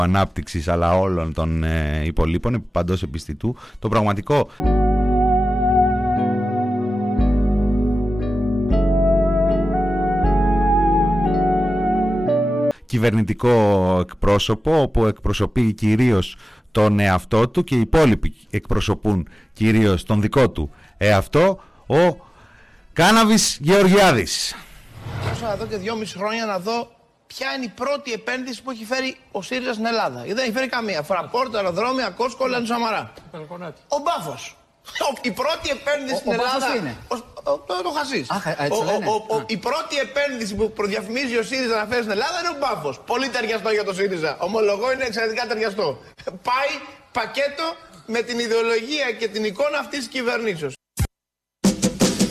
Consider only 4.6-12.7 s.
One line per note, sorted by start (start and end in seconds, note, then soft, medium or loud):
4.60 5.67 G#1 loud
4.60 5.87 G#2 loud
4.60 8.67 B2 medium
4.60 8.66 G#3 medium
4.60 5.87 G#3 medium
4.60 8.67 F#4 medium
4.60 8.16 F#5 loud
4.65 5.88 B3 medium
4.65 5.88 F#4 medium
4.65 5.89 D5 loud
5.66 6.14 B1 loud
6.15 6.99 G#2 loud
6.15 6.99 G#3 medium
6.15 7.00 B3 medium
6.15 7.00 F#4 medium
6.19 7.01 B4 loud
7.17 8.67 G#1 loud
7.17 8.00 G#2 medium
7.17 8.01 G#3 medium
7.17 8.01 B3 medium
7.17 8.02 F#4 medium
7.21 8.02 D5 loud
8.19 8.61 G#2 medium
8.19 8.61 G#3 medium
8.19 8.62 B3 medium
8.19 8.62 F#4 medium
8.23 8.63 D5 medium
8.69 10.19 F#1 loud
8.69 12.23 E3 medium
8.69 9.32 F#3 loud
8.69 12.71 A3 medium
8.69 9.32 C#4 medium
8.69 12.23 F#4 medium
8.69 9.33 G#4 medium
8.69 9.33 A4 loud
8.69 9.75 E5 loud
8.73 9.34 E5 loud
9.48 10.08 F#3 medium
9.48 10.09 C#4 medium
9.48 10.09 G#4 medium
9.48 10.10 A4 medium
9.52 10.10 E5 medium
9.73 10.25 F#5 loud
10.22 12.22 F#1 loud
10.22 11.05 F#3 medium
10.22 11.06 C#4 medium
10.22 11.06 G#4 medium
10.22 11.07 A4 medium
10.22 11.27 G#5 loud
10.26 11.08 E5 medium
11.23 12.26 F#3 medium
11.23 12.26 C#4 medium
11.23 12.27 G#4 medium
11.23 12.27 A4 medium
11.23 12.29 F#5 loud
11.28 11.33 D5 medium
11.34 12.31 E5 medium
12.25 12.71 B2 medium
12.25 12.71 D3 medium
12.25 12.71 B3 medium
12.25 12.71 D4 loud
12.25 12.71 D4 medium
12.25 12.71 A4 medium
12.25 12.71 D5 medium
12.29 12.71 D5 medium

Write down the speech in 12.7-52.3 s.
κυβερνητικό εκπρόσωπο όπου εκπροσωπεί κυρίως τον εαυτό του και οι υπόλοιποι εκπροσωπούν κυρίως τον δικό του εαυτό, ο Κάναβης Γεωργιάδης. Ήρθα εδώ και δυόμιση χρόνια να δω ποια είναι η πρώτη επένδυση που έχει φέρει ο ΣΥΡΙΖΑ στην Ελλάδα. Δεν έχει φέρει καμία. Φραπόρτα, αεροδρόμια, Κόσκο, Λαν Σαμαρά. Ο Μπάφος. Η πρώτη επένδυση Ο- στην ο Μπάφος Ελλάδα. τι είναι; Ο- ο- Το, το χασίς. Α, χα- έτσι Ο- λένε. ο- ο- Α. Η πρώτη επένδυση που προδιαφημίζει ο ΣΥΡΙΖΑ να φέρει στην Ελλάδα είναι ο Μπάφος. Πολύ ταιριαστό για το ΣΥΡΙΖΑ. Ομολογώ είναι εξαιρετικά ταιριαστό. Πάει πακέτο με την ιδεολογία και την εικόνα αυτής της κυβερνήσεως.